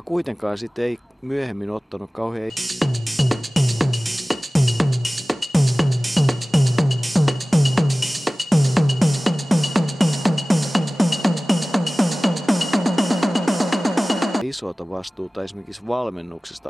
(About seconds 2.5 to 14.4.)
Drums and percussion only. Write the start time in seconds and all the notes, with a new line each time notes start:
2.57 open hi-hat
2.69 shaker
2.82 kick, mid tom, claves, shaker
2.94 shaker
3.07 open hi-hat
3.19 mid tom, claves, shaker
3.31 kick, shaker
3.44 shaker
3.56 open hi-hat, mid tom, claves
3.69 shaker
3.81 kick, mid tom, shaker
3.93 open hi-hat, claves, shaker
4.06 open hi-hat
4.18 shaker
4.30 kick, claves, shaker
4.43 shaker
4.55 open hi-hat, mid tom
4.68 claves, shaker
4.80 kick, mid tom, shaker
4.93 shaker
5.05 open hi-hat, claves
5.17 shaker
5.30 kick, shaker
5.42 claves, shaker
5.54 open hi-hat, mid tom
5.67 shaker
5.79 kick, mid tom, claves, shaker
5.92 shaker
6.04 open hi-hat
6.17 mid tom, claves, shaker
6.29 kick, shaker
6.41 shaker
6.54 open hi-hat, mid tom, claves
6.66 shaker
6.78 kick, mid tom, shaker
6.91 claves, shaker
7.03 open hi-hat
7.16 mid tom, shaker
7.28 kick, claves, shaker
7.40 shaker
7.53 open hi-hat, mid tom
7.65 claves, shaker
7.77 kick, mid tom, shaker
7.90 open hi-hat, shaker
8.02 open hi-hat, claves
8.15 shaker
8.27 kick, shaker
8.40 claves, shaker
8.52 open hi-hat, mid tom
8.64 shaker
8.77 kick, mid tom, shaker
8.89 claves, shaker
9.02 open hi-hat, mid tom
9.14 shaker
9.26 kick, mid tom, claves, shaker
9.39 shaker
9.51 open hi-hat, mid tom
9.64 claves, shaker
9.76 kick, mid tom, shaker
9.88 shaker
10.01 open hi-hat, mid tom, claves
10.13 shaker
10.25 kick, mid tom, shaker
10.38 claves, shaker
10.50 open hi-hat, mid tom
10.63 shaker
10.75 kick, mid tom, claves, shaker
10.88 shaker
11.00 open hi-hat, mid tom
11.12 claves, shaker
11.25 kick, mid tom, shaker
11.37 shaker
11.49 open hi-hat, mid tom, claves
11.62 shaker
11.74 kick, mid tom, shaker
11.87 open hi-hat, claves, shaker
11.99 open hi-hat, mid tom
12.11 shaker
12.24 kick, mid tom, claves, shaker
12.36 shaker
12.49 open hi-hat, mid tom
12.61 claves, shaker
12.73 kick, mid tom, shaker
12.86 mid tom, shaker
12.98 open hi-hat, mid tom, claves
13.11 mid tom, shaker
13.23 kick, mid tom, shaker
13.35 mid tom, claves, shaker
13.48 open hi-hat, mid tom
13.60 mid tom, shaker
13.73 kick, mid tom, claves, shaker
13.85 mid tom, shaker
13.97 open hi-hat, mid tom
14.10 mid tom, claves, shaker
14.22 kick, mid tom, shaker
14.35 mid tom, shaker